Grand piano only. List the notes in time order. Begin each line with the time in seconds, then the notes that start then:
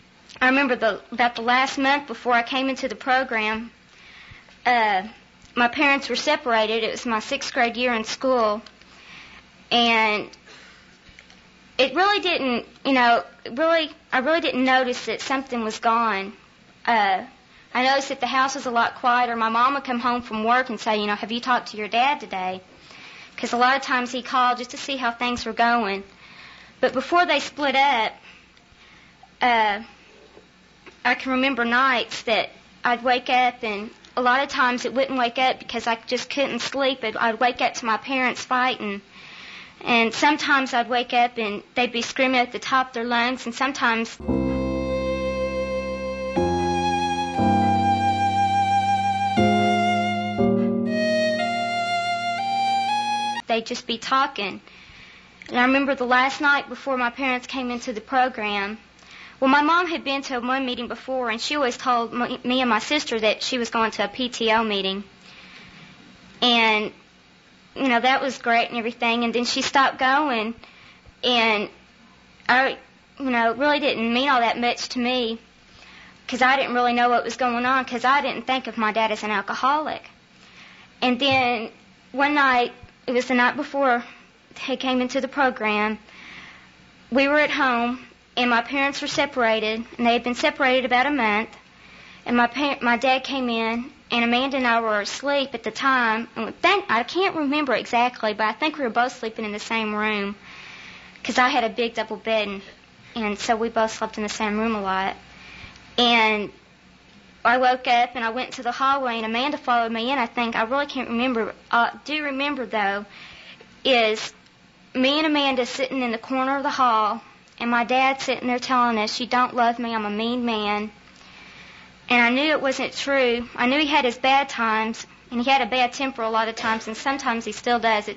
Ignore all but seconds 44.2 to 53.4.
Already playing: D2 B3 F4 G4
44.28 C2 C4 E4 A#4
46.36 F2 C4 F4 C5
47.38 G2 A#3 E4 C5
49.37 G#2 G#3 F4 C5
50.38 A#2 G3 G4 C#5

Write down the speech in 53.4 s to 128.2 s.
they'd just be talking. And I remember the last night before my parents came into the program, well, my mom had been to one meeting before and she always told me and my sister that she was going to a PTO meeting. And you know, that was great and everything. And then she stopped going, and I, you know, it really didn't mean all that much to me because I didn't really know what was going on because I didn't think of my dad as an alcoholic. And then one night, it was the night before he came into the program, we were at home and my parents were separated and they had been separated about a month and my pa- my dad came in and Amanda and I were asleep at the time. And I can't remember exactly, but I think we were both sleeping in the same room because I had a big double bed, and, and so we both slept in the same room a lot. And I woke up and I went to the hallway, and Amanda followed me in. I think I really can't remember. Uh, do remember though, is me and Amanda sitting in the corner of the hall, and my dad sitting there telling us, "You don't love me. I'm a mean man." And I knew it wasn't true. I knew he had his bad times, and he had a bad temper a lot of times, and sometimes he still does. It